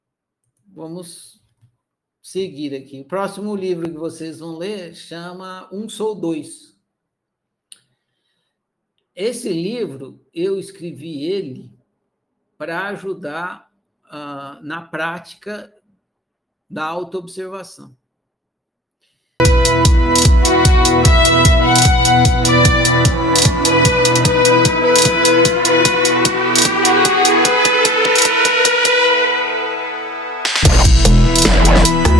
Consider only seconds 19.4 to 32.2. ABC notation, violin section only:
X:1
M:4/4
L:1/8
Q:1/4=150
K:Clyd
V:1 name="Violin section"
B2 z3 F3 | e3 f4 d- | d2 z3 B3 | B3 B4 B- |
B2 z3 F3 | B3 B4 B | z8 | z8 |]